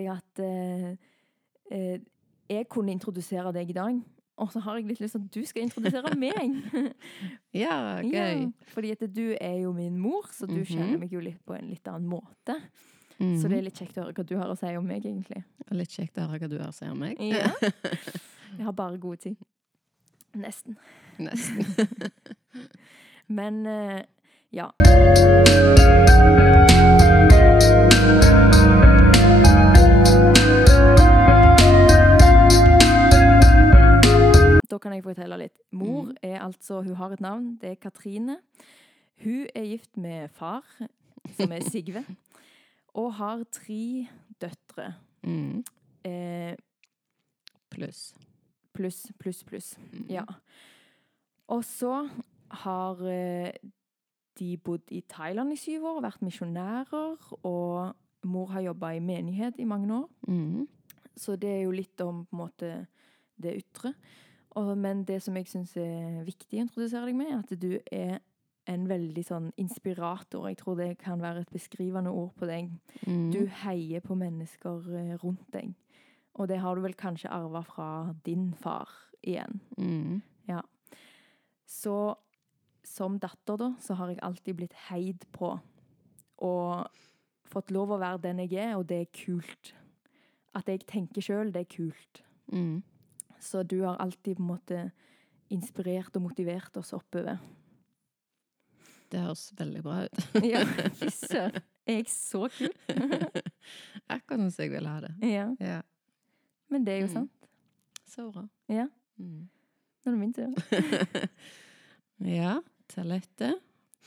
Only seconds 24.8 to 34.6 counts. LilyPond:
<<
  \new Staff \with { instrumentName = "Synth bell" } { \time 4/4 \key cis \mixolydian \tempo 4 = 98 r4. cis''4.~ cis''16 r8. | r2. r8 gis''8~ | gis''8 r2. r8 | r1 | }
  \new Staff \with { instrumentName = "Soft synth lead" } { \time 4/4 \key cis \mixolydian cis''4. eis''8 fis''4. eis''8 | dis''4. r2 r8 | b'4. cis''8 eis''4 dis''4 | eis''2. gis'4 | }
  \new Staff \with { instrumentName = "Clean electric guitar" } { \time 4/4 \key cis \mixolydian eis'4 dis'8 cis'8 dis'8 cis'8 eis8 dis'8 | eis'4 dis'8 cis'8 dis'8 cis'8 eis'8 dis'8 | eis'4 dis'8 cis'8 dis'8 cis'8 eis'8 dis'8 | eis'4 dis'8 cis'8 dis'8 cis'8 eis'8 dis'8 | }
  \new Staff \with { instrumentName = "Ambient pad" } { \time 4/4 \key cis \mixolydian <eis cis' gis' ais'>1 | <fis gis dis' b'>1 | <b cis' eis'>1~ | <b cis' eis'>1 | }
  \new Staff \with { instrumentName = "Fingered electric bass" } { \clef bass \time 4/4 \key cis \mixolydian fis,,4. fis,,4 fis,,8 eis,,8 fis,,8 | gis,,4. gis,,4 gis,,4 fis,,8 | gis,,4. gis,,4 gis,,8 fis,,8 fis,,8 | gis,,4. gis,,4 gis,,4 eis,,8 | }
  \new DrumStaff \with { instrumentName = "Drums" } \drummode { \time 4/4 <bd tamb tomfh>8 tamb8 <sn tamb>8 <bd tamb tomfh>8 <bd tamb tomfh>8. tomfh16 <sn tamb>8 <tamb tomfh>8 | <bd tamb tomfh>8 tamb8 <sn tamb>8 <tamb tomfh>8 <tamb tomfh>8 bd16 tomfh16 <sn tamb>8 <tamb tomfh>8 | <bd tamb tomfh>8 tamb8 <sn tamb>8 <bd tamb tomfh>8 <bd tamb tomfh>8. tomfh16 <sn tamb>8 <tamb tomfh>8 | <bd tamb tomfh>8 tamb16 tomfh16 <sn tamb>8 <tamb tomfh>8 <bd tamb tomfh>8 bd8 <sn tamb>8 <tamb tomfh>8 | }
>>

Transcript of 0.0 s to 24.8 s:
jeg at eh, eh, jeg kunne introdusere deg i dag. Og så har jeg litt lyst til at du skal introdusere meg. Ja, gøy. Ja, fordi at du er jo min mor, så du Mhm. kjenner meg jo litt på en litt annen måte. Mhm. Så det er litt kjekt å høre hva du har å si om meg, egentlig. Litt kjekt å høre hva du har å si om meg. Ja. Jeg har bare gode tid. Nesten. Nesten. Men eh, ja,